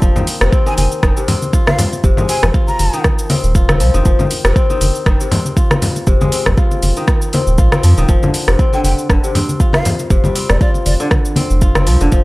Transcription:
Already playing: kora A#3 C4 D4
0.02 sub bass F1, kora F3, kick, shaker
0.16 kora D#3, muted conga, high conga, low conga, shaker
0.27 open hi-hat, shaker
0.41 sub bass F1, kora C3, cross-stick, muted conga, shaker
0.52 kora C4, kick, shaker
0.66 kora D#3, flute G#5, muted conga, shaker
0.77 sub bass F1, flute G#5, open hi-hat, high conga, shaker
0.92 shaker
1.03 sub bass F1, kora D#3, kick, cross-stick, muted conga, shaker
1.17 kora C3, shaker
1.28 kora C4, open hi-hat, muted conga, low conga, shaker
1.42 high conga, shaker
1.53 kora F4, kick, muted conga, shaker
1.67 flute F5, cross-stick, high conga, shaker
1.78 open hi-hat, low conga, shaker
1.92 muted conga, shaker
2.04 sub bass F1, kora C3, kick, shaker
2.17 kora G#3, muted conga, high conga, low conga, shaker
2.29 kora C4, flute G#5, open hi-hat, shaker
2.43 sub bass F1, cross-stick, muted conga, low conga, shaker
2.54 kora F4, kick, shaker
2.67 flute A#5, muted conga, shaker
2.79 sub bass F1, open hi-hat, high conga, shaker
2.93 kora D#3, shaker
3.04 kick, cross-stick, muted conga, high conga, shaker
3.19 shaker
3.30 kora C4, open hi-hat, muted conga, high conga, shaker
3.44 sub bass D#1, shaker
3.55 kora F4, kick, muted conga, shaker
3.69 kora C4, cross-stick, high conga, shaker
3.80 sub bass C2, kora F3, open hi-hat, shaker
3.94 sub bass F1, kora D#3, muted conga, high conga, shaker
4.05 sub bass F1, kora F3, kick, shaker
4.19 kora D#3, muted conga, high conga, low conga, shaker
4.31 open hi-hat, shaker
4.44 sub bass F1, kora C3, cross-stick, muted conga, shaker
4.56 kora C4, kick, shaker
4.70 kora D#3, muted conga, shaker
4.81 sub bass F1, open hi-hat, high conga, shaker
4.95 shaker
5.06 sub bass F1, kora D#3, kick, cross-stick, muted conga, shaker
5.20 kora C3, shaker
5.31 kora C4, open hi-hat, muted conga, low conga, shaker
5.45 high conga, shaker
5.57 kora F4, kick, muted conga, shaker
5.71 cross-stick, high conga, shaker
5.82 open hi-hat, low conga, shaker
5.96 muted conga, shaker
6.07 sub bass F1, kora C3, kick, shaker
6.21 kora G#3, muted conga, high conga, low conga, shaker
6.32 kora C4, open hi-hat, shaker
6.46 sub bass F1, kick, cross-stick, muted conga, low conga, shaker
6.57 kora F4, kick, shaker
6.71 muted conga, shaker
6.83 sub bass F1, open hi-hat, high conga, shaker
6.97 kora D#3, shaker
7.08 kick, cross-stick, muted conga, high conga, shaker
7.22 shaker
7.33 kora C4, open hi-hat, muted conga, high conga, shaker
7.47 sub bass D#1, shaker
7.58 sub bass A#1, kora F4, kick, muted conga, shaker
7.72 kora C4, cross-stick, high conga, shaker
7.83 sub bass F2, kora F3, open hi-hat, shaker
7.97 sub bass D#1, kora D#3, muted conga, high conga, shaker
8.09 sub bass F1, kora F3, kick, shaker
8.23 kora D3, muted conga, high conga, low conga, shaker
8.34 open hi-hat, shaker
8.48 sub bass F1, kora C3, cross-stick, muted conga, shaker
8.59 kora C4, kick, shaker
8.73 kora D3, flute G5, muted conga, shaker
8.84 sub bass F1, flute G5, open hi-hat, high conga, shaker
8.99 shaker
9.09 sub bass F1, kora D3, kick, cross-stick, muted conga, shaker
9.24 kora C3, shaker
9.35 kora C4, open hi-hat, muted conga, low conga, shaker
9.49 high conga, shaker
9.60 kora F4, kick, shaker
9.73 flute F5, cross-stick, high conga, shaker
9.85 open hi-hat, low conga, shaker
9.99 muted conga, shaker
10.10 sub bass F1, kora C3, kick, shaker
10.24 kora G3, muted conga, high conga, low conga, shaker
10.36 kora C4, open hi-hat, shaker
10.49 sub bass F1, flute D5, cross-stick, muted conga, low conga, shaker
10.61 kora F4, flute D5, kick, shaker
10.74 muted conga, shaker
10.86 sub bass F1, flute D5, open hi-hat, high conga, shaker
11.00 kora D3, flute D5, shaker
11.11 kick, cross-stick, muted conga, high conga, shaker
11.25 shaker
11.36 kora C4, open hi-hat, muted conga, high conga, shaker
11.50 sub bass F1, shaker
11.61 kora F4, kick, muted conga, shaker
11.75 kora C4, cross-stick, high conga, shaker
11.87 sub bass C2, kora F3, open hi-hat, shaker
12.01 sub bass F1, kora D3, muted conga, high conga, shaker
12.12 sub bass F1, kora F3, kick, shaker

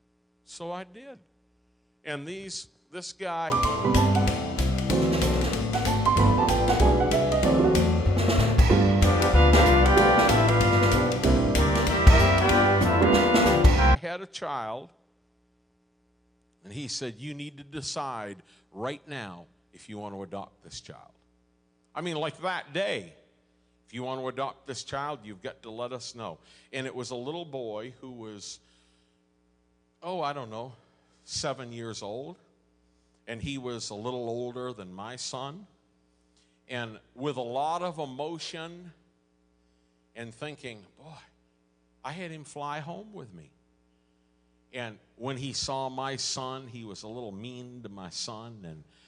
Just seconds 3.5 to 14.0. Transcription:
Already playing: upright bass B2
3.51 upright piano D6, ride
3.62 steel-string acoustic guitar A2 G3 C4 E4, upright bass A2, trombone section G3 E4 A4, upright piano C6, kick, ride
3.83 upright piano C3 G3 B3 B5
3.94 upright bass G2, steel-string acoustic guitar A2 G3 C4 E4, upright piano A5, kick, hi-hat pedal, ride
4.15 upright piano F#5, ride
4.25 upright bass E2, steel-string acoustic guitar A2 G3 C4 E4, kick, ride
4.56 upright bass C2, steel-string acoustic guitar A2 G3 C4 E4, kick, hi-hat pedal, ride
4.78 ride
4.88 upright bass D2, steel-string acoustic guitar D3 A3 C4 F#4, upright piano E3 F#3 C4, kick, ride
5.00 snare
5.11 snare
5.20 upright bass B1, steel-string acoustic guitar D3 A3 C4 F#4, trombone section F#3 C4 D4 A4, kick, hi-hat pedal, ride
5.32 snare
5.41 snare, ride
5.52 upright bass A1, steel-string acoustic guitar D3 A3 C4 F#4, kick, ride
5.73 upright piano F#5, snare, ride
5.84 upright bass G#1, steel-string acoustic guitar D3 A3 C4 F#4, upright piano A5, kick, hi-hat pedal, ride
6.05 upright piano C6, ride
6.15 upright bass G1, upright piano F3 A3 B3, steel-string acoustic guitar G3 D4 F4 B4, kick, ride
6.19 upright piano B5
6.36 trombone section F3 B3 D4 G4, upright piano A5, muted upright bass stroke
6.47 upright bass A1, steel-string acoustic guitar G3 D4 F4 B4, upright piano G5, kick, hi-hat pedal, ride
6.68 upright piano F#5, snare, ride
6.78 upright bass B1, steel-string acoustic guitar E3 D4 G#4 B4, trombone section E3 B3 D4 G#4, upright piano F#3 G#3 D4 G#5, kick, ride
7.00 upright piano F#5
7.10 upright bass C2, steel-string acoustic guitar E3 D4 G#4 B4, upright piano E5, kick, hi-hat pedal, ride
7.32 upright piano D#5, ride
7.41 upright bass D2, steel-string acoustic guitar D3 A3 C4 F#4, upright piano E3 F#3 C4 D5, trombone section F#3 C4 D4 A4, kick, ride
7.59 upright piano F4
7.64 upright piano F#4
7.74 upright bass E2, steel-string acoustic guitar D3 A3 C4 F#4, kick, hi-hat pedal, ride
8.06 upright bass F#2, steel-string acoustic guitar D3 A3 C4 F#4
8.17 snare
8.28 snare
8.38 upright bass A2, steel-string acoustic guitar D3 A3 C4 F#4, snare, hi-hat pedal
8.58 kick, crash
8.69 steel-string acoustic guitar G2 F3 B3 D4, upright bass G2, upright piano G3 A3 B3 D4 F4, kick
9.01 upright bass F2, steel-string acoustic guitar G2 F3 B3 D4, trombone section F3 B3 D4, trumpet section B3 F4 G4 D5, kick, hi-hat pedal, ride
9.19 trombone section F3 B3 D4 G4, ride
9.32 upright bass D2, steel-string acoustic guitar G2 F3 B3 D4, trombone section B3 D4 F4, trumpet section D4 G4 B4 F5, kick
9.52 trombone section F3 B3 D4 F4 G4, trumpet section D4 G4 B4 F5, snare, ride
9.65 upright bass C2, steel-string acoustic guitar G2 F3 B3 D4, hi-hat pedal
9.84 trombone section B3 D4 G4, trumpet section F4 B4 D5 G5, ride
9.95 upright bass B1, steel-string acoustic guitar G2 F3 B3, trombone section F3 B3 D4 G4, upright piano G3 A3 B3 D4 F4, kick, ride
10.00 steel-string acoustic guitar D4
10.17 snare
10.27 upright bass A1, steel-string acoustic guitar G2 F3 B3 D4, trumpet section C4 F4 A4 E5, trombone section E4, kick, hi-hat pedal, ride
10.48 trombone section B3 D4 F4, trumpet section D4 G4 B4 F5, ride
10.60 upright bass G1, steel-string acoustic guitar G2 F3 B3 D4, kick, ride
10.71 snare
10.81 snare
10.91 upright bass B1, steel-string acoustic guitar G2 F3 B3 D4, trombone section F3 B3 D4 G4, kick, hi-hat pedal, ride
11.12 ride
11.23 upright bass C2, steel-string acoustic guitar C3 G3 A#3, upright piano G3 A#3 C4 D4 E4, kick, ride
11.27 steel-string acoustic guitar E4
11.34 upright bass A#1
11.45 upright bass G1
11.55 upright bass D2, steel-string acoustic guitar C3 G3 A#3 E4, trombone section G3 A#3 D4, trumpet section C4 G4 A#4 D5, kick, hi-hat pedal, ride
11.75 snare, ride
11.86 upright bass E2, steel-string acoustic guitar C3 G3 A#3 E4, trombone section G3 A#3 E4, trumpet section C4 G4 A#4 E5, kick, ride
12.07 trombone section G3 A#3 E4, trumpet section C4 G4 A#4 E5, kick, crash
12.17 upright bass F#2, steel-string acoustic guitar C3 G3 A#3 E4, trombone section E3 A#3 C4 G4, hi-hat pedal
12.38 trombone section B3 D4 G4, trumpet section F4 B4 D5 G5, ride
12.48 steel-string acoustic guitar G2 F3 B3 D4, upright bass G2, trombone section F3 B3 D4 G4, kick, ride
12.80 upright bass F2, steel-string acoustic guitar G2 F3 B3 D4, trumpet section C4 F4 A4 E5, trombone section E4, hi-hat pedal, high tom
13.01 upright piano G3 A3 B3 D4 F4, trombone section B3 D4 F4, trumpet section D4 G4 B4 F5, high tom
13.12 upright bass E2, steel-string acoustic guitar G2 F3 B3 D4, snare
13.34 snare
13.43 upright bass D2, steel-string acoustic guitar G2 F3 B3 D4, trombone section F3 B3 D4 G4, snare, hi-hat pedal
13.64 kick, crash
13.75 upright bass C2, steel-string acoustic guitar C3 G3 A#3 E4, trombone section A#3 E4 G4, trumpet section E4 A#4 C5 G5, kick

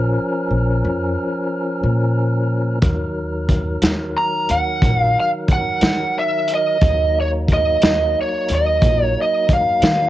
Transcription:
Already playing: upright bass A#1, tonewheel organ F3 C#4 A#4
0.51 upright bass A#1
0.85 upright bass F2
1.84 upright bass A#2
2.82 upright bass D#2, tonewheel organ D#3 F#3 A#4, kick, closed hi-hat
3.49 kick, closed hi-hat
3.82 upright bass D#2, snare, closed hi-hat
4.18 lead electric guitar A#5
4.49 upright bass D#2, lead electric guitar F#5, closed hi-hat
4.82 upright bass A#1, kick, closed hi-hat
4.99 lead electric guitar F5
5.20 lead electric guitar F5
5.48 kick, closed hi-hat
5.53 lead electric guitar F#5
5.81 upright bass D#3, snare, closed hi-hat
6.19 lead electric guitar E5
6.48 closed hi-hat
6.54 lead electric guitar D#5
6.81 upright bass D#2, tonewheel organ F#3 A#3 D#4, kick, closed hi-hat
7.20 lead electric guitar C#5
7.48 kick, closed hi-hat
7.53 lead electric guitar D#5
7.82 upright bass D#2, snare, closed hi-hat
8.21 lead electric guitar C#5
8.48 upright bass D#2, closed hi-hat
8.55 lead electric guitar D#5
8.82 upright bass A#1, kick, closed hi-hat
9.05 lead electric guitar C#5
9.22 lead electric guitar D#5
9.49 kick, closed hi-hat
9.53 lead electric guitar F5
9.82 upright bass D#3, snare, closed hi-hat

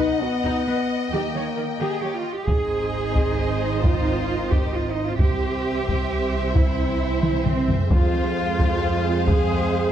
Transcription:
Already playing: french horn section D#4, violin section D#5 F#5
0.21 cello section B2, french horn section B3, viola section F#4
0.43 cello section B2, viola section D#4, taiko
0.67 cello section B2, viola section B4
1.12 double bass section D#2, cello section D#3, french horn section A#3, viola section G4, violin section G5
1.35 cello section D#3, viola section C#5
1.57 cello section D#3, viola section A#4
1.80 cello section D#3 G#4, viola section G4
2.02 cello section D#3 G4, viola section C#5
2.18 cello section F4
2.33 cello section G4
2.46 double bass section G#1, french horn section D#3 C4, viola section D#4, cello section G#4, violin section C5 D#5, taiko
3.15 taiko
3.83 cello section F4, taiko
4.52 cello section G4, taiko
4.75 cello section F4
4.91 cello section D#4
5.07 cello section F4
5.20 double bass section C2, french horn section E3 C4, viola section C4, cello section G4, violin section C5 E5, taiko
5.88 taiko
6.55 cello section E4, taiko
7.23 taiko mid
7.46 cello section C4, taiko mid
7.69 taiko low
7.90 double bass section F2, french horn section G#3 C4, viola section G#3, cello section F4, violin section C5 F5, taiko
8.59 taiko
9.27 cello section G#4, taiko

